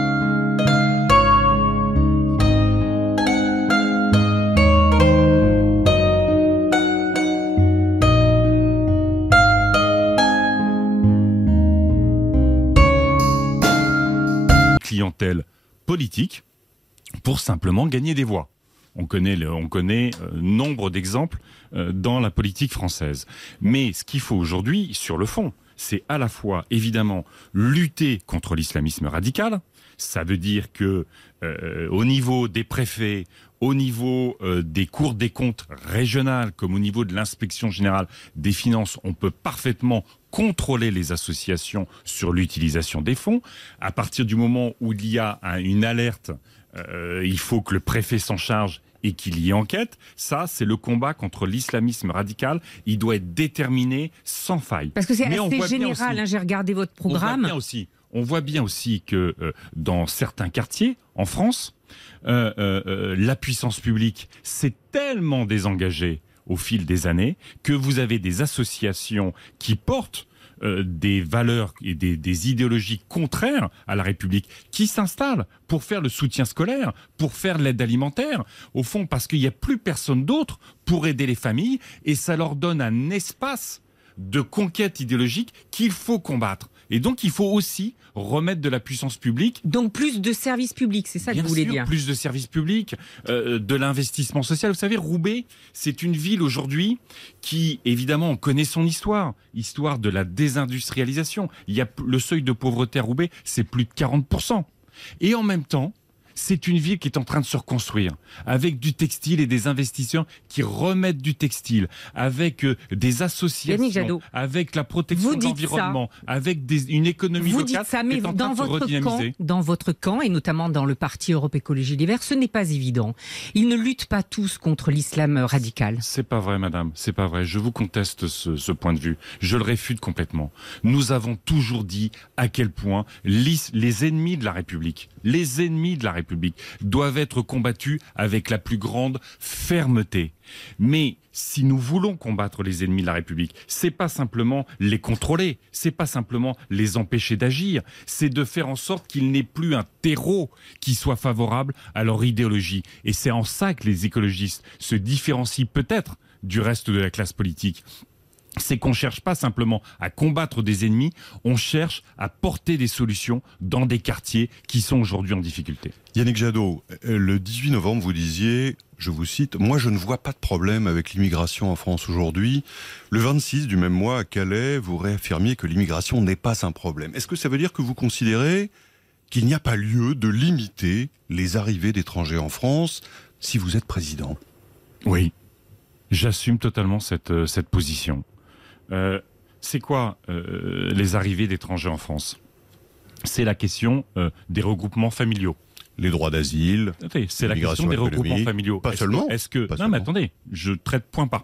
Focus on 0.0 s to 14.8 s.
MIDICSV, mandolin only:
0, 0, Header, 1, 2, 480
1, 0, Start_track
1, 0, Key_signature, -5, "major"
1, 0, Tempo, 865551
1, 1322, Time_signature, 4, 2, 24, 8
1, 8193, End_track
2, 0, Start_track
2, 0, Title_t, "Mandolin"
2, 0, Program_c, 0, 25
2, 0, Note_on_c, 0, 77, 74
2, 325, Note_on_c, 0, 75, 49
2, 340, Note_off_c, 0, 77, 0
2, 363, Note_off_c, 0, 75, 0
2, 373, Note_on_c, 0, 77, 74
2, 607, Note_on_c, 0, 73, 84
2, 615, Note_off_c, 0, 77, 0
2, 1329, Note_off_c, 0, 73, 0
2, 1331, Note_on_c, 0, 75, 76
2, 1746, Note_off_c, 0, 75, 0
2, 1762, Note_on_c, 0, 80, 64
2, 1801, Note_off_c, 0, 80, 0
2, 1811, Note_on_c, 0, 78, 76
2, 2050, Note_off_c, 0, 78, 0
2, 2052, Note_on_c, 0, 77, 74
2, 2271, Note_off_c, 0, 77, 0
2, 2292, Note_on_c, 0, 75, 80
2, 2531, Note_off_c, 0, 75, 0
2, 2533, Note_on_c, 0, 73, 81
2, 2724, Note_off_c, 0, 73, 0
2, 2726, Note_on_c, 0, 70, 52
2, 2763, Note_off_c, 0, 70, 0
2, 2772, Note_on_c, 0, 72, 76
2, 3104, Note_off_c, 0, 72, 0
2, 3251, Note_on_c, 0, 75, 81
2, 3729, Note_on_c, 0, 78, 86
2, 3740, Note_off_c, 0, 75, 0
2, 3949, Note_off_c, 0, 78, 0
2, 3969, Note_on_c, 0, 78, 80
2, 4422, Note_off_c, 0, 78, 0
2, 4446, Note_on_c, 0, 75, 85
2, 5168, Note_on_c, 0, 77, 89
2, 5185, Note_off_c, 0, 75, 0
2, 5401, Note_on_c, 0, 75, 85
2, 5411, Note_off_c, 0, 77, 0
2, 5646, Note_on_c, 0, 80, 78
2, 5648, Note_off_c, 0, 75, 0
2, 6580, Note_off_c, 0, 80, 0
2, 7077, Note_on_c, 0, 73, 77
2, 7559, Note_on_c, 0, 77, 79
2, 7573, Note_off_c, 0, 73, 0
2, 8017, Note_off_c, 0, 77, 0
2, 8039, Note_on_c, 0, 77, 83
2, 8193, Note_off_c, 0, 77, 0
2, 8193, End_track
0, 0, End_of_file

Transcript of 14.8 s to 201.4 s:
clientèles politiques pour simplement gagner des voix. On connaît, on connaît euh, nombre d'exemples dans la politique française. Mais ce qu'il faut aujourd'hui, sur le fond, c'est à la fois évidemment lutter contre l'islamisme radical. Ça veut dire que au niveau des préfets, au niveau euh, des cours des comptes régionales comme au niveau de l'inspection générale des finances, on peut parfaitement contrôler les associations sur l'utilisation des fonds. À partir du moment où il y a une alerte, euh, il faut que le préfet s'en charge et qu'il y ait enquête. Ça, c'est le combat contre l'islamisme radical. Il doit être déterminé sans faille. Parce que c'est assez général. Hein, j'ai regardé votre programme. On voit bien aussi, on voit bien aussi que euh, dans certains quartiers en France, euh, euh, euh, la puissance publique s'est tellement désengagée au fil des années que vous avez des associations qui portent des valeurs et des, idéologies contraires à la République qui s'installent pour faire le soutien scolaire, pour faire l'aide alimentaire, au fond parce qu'il n'y a plus personne d'autre pour aider les familles et ça leur donne un espace de conquête idéologique qu'il faut combattre. Et donc, il faut aussi remettre de la puissance publique. Donc, plus de services publics, c'est ça que vous voulez dire Plus de services publics, euh, de l'investissement social. Vous savez, Roubaix, c'est une ville aujourd'hui qui, évidemment, on connaît son histoire, histoire de la désindustrialisation. Il y a le seuil de pauvreté à Roubaix, c'est plus de 40%. Et en même temps, c'est une ville qui est en train de se reconstruire, avec du textile et des investisseurs qui remettent du textile, avec euh, des associations, avec la protection de l'environnement, avec une économie vous locale. Dites ça, mais dans votre camp, dans votre camp et notamment dans le parti Europe Écologie Les Verts, ce n'est pas évident. Ils ne luttent pas tous contre l'islam radical. C'est pas vrai, madame. C'est pas vrai. Je vous conteste ce, ce point de vue. Je le réfute complètement. Nous avons toujours dit à quel point les ennemis de la République, les ennemis de la République Doivent être combattus avec la plus grande fermeté. Mais si nous voulons combattre les ennemis de la République, c'est pas simplement les contrôler, c'est pas simplement les empêcher d'agir, c'est de faire en sorte qu'il n'ait plus un terreau qui soit favorable à leur idéologie. Et c'est en ça que les écologistes se différencient peut-être du reste de la classe politique c'est qu'on cherche pas simplement à combattre des ennemis, on cherche à porter des solutions dans des quartiers qui sont aujourd'hui en difficulté. Yannick Jadot, euh, le 18 novembre, vous disiez, je vous cite, Moi je ne vois pas de problème avec l'immigration en France aujourd'hui. Le 26 du même mois à Calais, vous réaffirmiez que l'immigration n'est pas un problème. Est-ce que ça veut dire que vous considérez qu'il n'y a pas lieu de limiter les arrivées d'étrangers en France si vous êtes président? Oui, j'assume totalement cette, euh, cette position. Euh, c'est quoi euh, les arrivées d'étrangers en France? C'est la question euh, des regroupements familiaux. Les droits d'asile. C'est la question des regroupements familiaux. Pas seulement. Est-ce que non, mais attendez, je traite point par